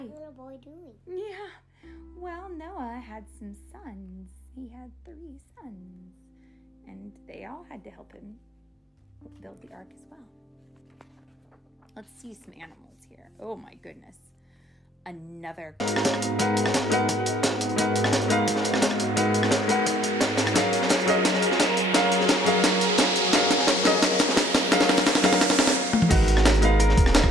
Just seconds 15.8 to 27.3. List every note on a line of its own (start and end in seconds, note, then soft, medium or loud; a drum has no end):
15.80 20.52 G#2 medium
15.80 16.39 G#3 medium
15.80 20.52 B3 medium
15.80 16.39 D#4 medium
15.80 20.52 D#4 medium
15.80 20.52 F#4 medium
15.80 16.40 A#4 medium
15.80 16.40 B4 medium
15.80 16.38 F5 medium
15.80 16.41 F#5 medium
15.80 17.76 A#5 medium
15.80 riser medium
15.87 closed hi-hat medium
15.96 cross-stick soft
15.96 snare medium
16.05 kick medium
16.05 snare loud
16.05 closed hi-hat medium
16.14 cross-stick soft
16.22 closed hi-hat medium
16.39 16.46 G#3 medium
16.39 16.46 D#4 medium
16.39 16.47 A#4 medium
16.39 16.47 B4 medium
16.39 16.47 F#5 medium
16.39 kick medium
16.39 closed hi-hat medium
16.57 closed hi-hat medium
16.66 cross-stick soft
16.66 snare soft
16.74 kick loud
16.74 snare loud
16.74 closed hi-hat medium
16.90 17.75 G#3 medium
16.90 17.76 D#4 medium
16.90 17.76 A#4 medium
16.90 17.77 B4 medium
16.90 17.77 F#5 medium
16.90 closed hi-hat medium
17.09 kick loud
17.09 closed hi-hat medium
17.26 closed hi-hat medium
17.43 kick medium
17.43 snare loud
17.43 closed hi-hat medium
17.61 closed hi-hat medium
17.69 closed hi-hat soft
17.76 18.27 G#3 medium
17.76 18.28 D#4 medium
17.76 18.28 A#4 medium
17.76 18.29 B4 medium
17.76 18.29 F#5 medium
17.76 kick medium
17.76 closed hi-hat medium
17.96 closed hi-hat medium
18.04 cross-stick soft
18.04 snare soft
18.13 kick loud
18.13 snare loud
18.13 closed hi-hat medium
18.21 closed hi-hat soft
18.28 19.14 G#3 medium
18.28 19.14 D#4 medium
18.28 19.15 A#4 medium
18.28 19.15 B4 medium
18.28 19.16 F5 medium
18.28 closed hi-hat medium
18.48 kick loud
18.48 closed hi-hat medium
18.56 snare soft
18.65 closed hi-hat medium
18.74 cross-stick soft
18.74 snare medium
18.82 kick loud
18.82 snare loud
18.82 closed hi-hat medium
18.91 cross-stick soft
19.00 closed hi-hat medium
19.16 19.23 G#3 medium
19.16 19.24 D#4 medium
19.16 19.24 A#4 medium
19.16 19.24 B4 medium
19.16 19.24 F#5 medium
19.16 kick loud
19.16 closed hi-hat medium
19.34 closed hi-hat medium
19.43 cross-stick soft
19.43 snare soft
19.51 kick medium
19.51 snare loud
19.51 closed hi-hat medium
19.67 20.53 G#3 medium
19.67 20.53 D#4 medium
19.67 20.54 A#4 medium
19.67 20.54 B4 medium
19.67 20.55 F#5 medium
19.67 closed hi-hat medium
19.86 kick loud
19.86 closed hi-hat medium
20.03 closed hi-hat medium
20.21 kick loud
20.21 snare loud
20.21 closed hi-hat medium
20.37 snare loud
20.37 closed hi-hat medium
20.47 cross-stick medium
20.47 closed hi-hat soft
20.54 21.04 F#3 medium
20.54 25.72 F#3 medium
20.54 21.05 C#4 medium
20.54 25.72 F4 medium
20.54 25.72 G#4 medium
20.54 21.06 G#4 medium
20.54 25.72 A#4 medium
20.54 21.06 A#4 medium
20.54 21.07 F5 medium
20.54 kick loud
20.54 snare soft
20.54 closed hi-hat medium
20.73 closed hi-hat medium
20.82 snare medium
20.89 kick loud
20.89 snare soft
20.89 snare loud
20.89 closed hi-hat medium
21.00 closed hi-hat soft
21.06 21.91 F#3 medium
21.06 21.92 C#4 medium
21.06 21.92 G#4 medium
21.06 21.93 A#4 medium
21.06 21.93 D#5 medium
21.06 closed hi-hat medium
21.25 kick loud
21.25 snare medium
21.25 closed hi-hat medium
21.33 snare soft
21.42 closed hi-hat medium
21.51 snare medium
21.60 kick loud
21.60 snare loud
21.60 snare medium
21.60 closed hi-hat medium
21.77 closed hi-hat medium
21.93 22.01 F#3 medium
21.93 22.01 C#4 medium
21.93 22.01 G#4 medium
21.93 22.02 A#4 medium
21.93 22.02 F5 medium
21.93 kick loud
21.93 snare medium
21.93 closed hi-hat medium
22.12 closed hi-hat medium
22.20 snare soft
22.29 kick loud
22.29 snare medium
22.29 snare loud
22.29 closed hi-hat medium
22.45 23.30 F#3 medium
22.45 23.31 C#4 medium
22.45 23.31 G#4 medium
22.45 23.32 A#4 medium
22.45 23.32 F5 medium
22.45 closed hi-hat medium
22.64 kick loud
22.64 snare medium
22.64 closed hi-hat medium
22.64 closed hi-hat loud
22.81 closed hi-hat medium
22.98 kick loud
22.98 snare medium
22.98 snare loud
22.98 closed hi-hat medium
23.16 closed hi-hat medium
23.24 closed hi-hat soft
23.31 23.82 F#3 medium
23.31 23.83 C#4 medium
23.31 23.83 G#4 medium
23.31 23.84 A#4 medium
23.31 23.84 F5 medium
23.31 kick loud
23.31 snare medium
23.31 closed hi-hat loud
23.51 snare medium
23.51 closed hi-hat medium
23.58 snare medium
23.67 kick loud
23.67 snare loud
23.67 snare medium
23.67 closed hi-hat medium
23.77 closed hi-hat soft
23.83 24.69 F#3 medium
23.83 24.69 C#4 medium
23.83 24.70 G#4 medium
23.83 24.70 A#4 medium
23.83 24.71 D#5 medium
23.83 snare medium
23.83 closed hi-hat medium
24.02 kick loud
24.02 snare medium
24.02 closed hi-hat medium
24.02 closed hi-hat loud
24.11 snare soft
24.19 snare medium
24.19 closed hi-hat medium
24.29 snare medium
24.37 kick loud
24.37 snare loud
24.37 snare medium
24.37 closed hi-hat loud
24.54 snare loud
24.54 snare medium
24.54 closed hi-hat medium
24.71 24.78 F#3 medium
24.71 24.79 C#4 medium
24.71 24.79 G#4 medium
24.71 24.79 A#4 medium
24.71 24.79 F5 medium
24.71 kick loud
24.71 snare medium
24.71 closed hi-hat medium
24.71 closed hi-hat loud
24.80 snare medium
24.80 snare loud
24.80 closed hi-hat medium
24.89 snare medium
24.89 closed hi-hat medium
24.97 snare medium
24.97 closed hi-hat medium
25.06 kick loud
25.06 snare medium
25.06 snare loud
25.06 closed hi-hat medium
25.06 closed hi-hat loud
25.15 snare medium
25.22 26.08 F#3 medium
25.22 26.08 C#4 medium
25.22 26.09 G#4 medium
25.22 26.09 A#4 medium
25.22 26.10 F5 medium
25.22 snare loud
25.22 closed hi-hat medium
25.33 snare medium
25.41 kick loud
25.41 snare loud
25.41 closed hi-hat medium
25.41 closed hi-hat loud
25.50 snare medium
25.59 snare loud
25.59 closed hi-hat medium
25.67 snare medium
25.67 snare loud
25.67 closed hi-hat medium
25.93 high tom medium
26.02 mid tom medium
26.09 26.96 G#1 loud
26.09 26.59 G#3 medium
26.09 27.30 B3 medium
26.09 26.60 D#4 medium
26.09 27.30 F#4 medium
26.09 26.79 F#4 medium
26.09 26.61 A#4 medium
26.09 26.61 B4 medium
26.09 26.62 F#5 medium
26.09 27.30 A#5 medium
26.09 kick loud
26.09 closed hi-hat medium
26.09 closed hi-hat loud
26.09 crash loud
26.28 closed hi-hat medium
26.37 cross-stick medium
26.37 snare medium
26.45 snare loud
26.45 closed hi-hat medium
26.54 closed hi-hat soft
26.61 27.30 G#3 medium
26.61 27.30 B3 medium
26.61 27.30 D#4 medium
26.61 27.30 A#4 medium
26.61 27.30 F5 medium
26.61 closed hi-hat medium
26.80 27.28 A#4 loud
26.80 closed hi-hat medium
26.80 closed hi-hat loud
26.89 snare soft
26.97 27.22 D#1 loud
26.97 kick loud
26.97 closed hi-hat medium
27.06 cross-stick soft
27.06 snare medium
27.14 snare loud
27.14 closed hi-hat medium
27.14 closed hi-hat loud
27.23 27.30 D#1 medium
27.23 kick medium
27.23 cross-stick soft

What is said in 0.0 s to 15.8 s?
see? little boy doing? Yeah. Well, Noah had some sons. He had three sons. And they all had to help him build the ark as well. Let's see some animals here. Oh my goodness. Another